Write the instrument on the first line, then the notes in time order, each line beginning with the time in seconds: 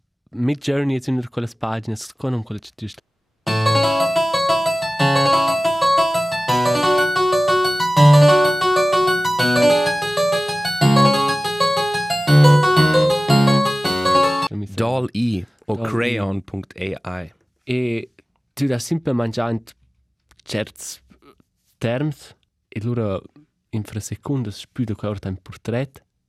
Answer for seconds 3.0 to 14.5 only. harpsichord
3.47 A2 A5
3.66 C#5
3.75 C#4
3.83 E4
4.00 E5
4.16 E4
4.34 C#5
4.49 E4
4.66 E5
4.82 A5
4.99 C#3 A5
5.16 C#5
5.26 C#4
5.33 E4
5.48 E5
5.65 E4
5.82 C#5
5.98 E4
6.15 E5
6.32 A5
6.48 B2 B5
6.66 D5
6.75 D4
6.83 F#4
6.98 F#5
7.16 F#4
7.33 D5
7.48 F#4
7.65 F#5
7.80 B5
7.97 D3 B5
8.13 D5
8.22 D4
8.28 F#4
8.45 F#5
8.61 F#4
8.76 D5
8.93 F#4
9.07 F#5
9.25 B5
9.39 B2 F#5
9.56 D5
9.62 D4
9.70 G#4
9.86 G#5
10.02 G#4
10.17 D5
10.32 G#4
10.49 G#5
10.65 F#5
10.81 C#2 F5
10.96 C#5
11.05 C#4
11.14 G#4
11.28 G#5
11.45 G#4
11.60 C#5
11.77 G#4
11.94 G#5
12.10 F5
12.28 D2 F#5
12.44 B4
12.63 F#4
12.77 D#2 F#5
12.94 C5
13.10 G#4
13.29 C#2 F5
13.47 C#5
13.66 G#4
13.85 F#2 F#5
14.05 C#5
14.15 C#4
14.23 A4
14.42 A5